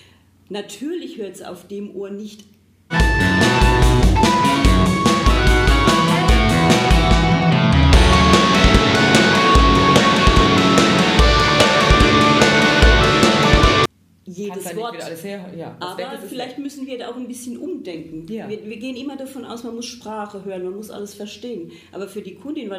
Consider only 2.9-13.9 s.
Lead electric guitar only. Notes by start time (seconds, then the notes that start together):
2.94 A5
4.16 A4
4.24 B4
4.56 C#5
4.87 C#5
5.30 E5
5.39 F#5
5.71 C#5
6.11 F#4
8.13 C#5
8.21 C#5
8.54 E5
8.95 F#5
9.33 C#5
10.57 E5
11.19 D5
11.49 D5
11.81 D5
12.40 F#5
12.82 F#5
13.01 E5
13.45 D5